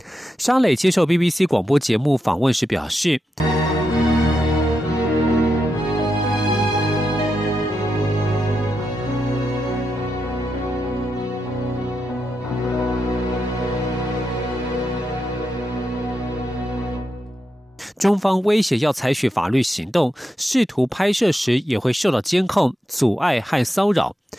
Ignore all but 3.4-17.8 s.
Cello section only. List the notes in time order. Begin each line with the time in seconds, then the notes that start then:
Already playing: D#3
3.89 D#3
4.82 D#3
5.74 G#2
6.71 G#2
7.71 G#2
8.78 B2
9.93 B2
11.12 B2
12.42 B2